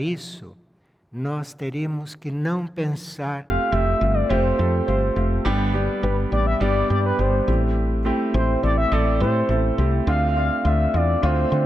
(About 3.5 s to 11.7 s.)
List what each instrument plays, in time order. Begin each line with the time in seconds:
Already playing: grand piano A3 C4 F4 G4, analog synth lead F5
3.71 fretless electric bass F1, grand piano A3 C4 F4 G4, analog synth lead E5
4.00 fretless electric bass G1, grand piano A3 C4 F4 G4
4.14 analog synth lead D5
4.29 fretless electric bass F1, grand piano A3 C4 F4 G4, analog synth lead C5
4.58 fretless electric bass F2, grand piano A3 C4 F4 A4
4.87 fretless electric bass G1, grand piano A3 C4 F4 G4, analog synth lead C5
5.16 fretless electric bass F1, grand piano A3 C4 F4 G4
5.45 fretless electric bass G1, grand piano G3 B3 D4 G4
5.73 grand piano G3 B3 D4 G4
6.02 fretless electric bass G1, grand piano G3 B3 D4 G4, analog synth lead B4
6.31 fretless electric bass A1, grand piano G3 B3 D4 G4, analog synth lead D5
6.47 analog synth lead E5
6.60 fretless electric bass G1, grand piano G3 B3 D4 G4, analog synth lead D5
6.89 fretless electric bass G2, grand piano G3 B3 D4 G4, analog synth lead D5
7.06 analog synth lead B4
7.18 fretless electric bass G1, grand piano G3 B3 D4 G4, analog synth lead C5
7.47 fretless electric bass A1, grand piano A3 C4 E4 G4
8.05 grand piano A3 C4 E4 G4
8.34 fretless electric bass A1, grand piano A3 C4 E4 G4, analog synth lead C5
8.63 fretless electric bass A1, grand piano A3 C4 E4 A4, analog synth lead D5
8.78 analog synth lead E5
8.92 fretless electric bass A1, grand piano A3 C4 E4 A4, analog synth lead D5
9.20 fretless electric bass A2, grand piano A3 C4 E4 G4, analog synth lead C5
9.49 fretless electric bass A1, grand piano A3 C4 E4 A4
9.78 fretless electric bass C2, grand piano A3 C4 E4 G4
10.07 fretless electric bass D2, grand piano A3 C4 D4 F4, analog synth lead F5
10.36 grand piano A3 C4 D4 F4
10.64 fretless electric bass D2, grand piano A3 C4 D4 F4, analog synth lead E5
10.93 fretless electric bass E2, grand piano A3 C4 D4 F4, analog synth lead D5
11.22 fretless electric bass D2, grand piano A3 C4 D4 F4, analog synth lead C5
11.51 fretless electric bass D3, grand piano A3 C4 D4 F4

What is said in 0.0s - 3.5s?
isso, nós teríamos que não pensar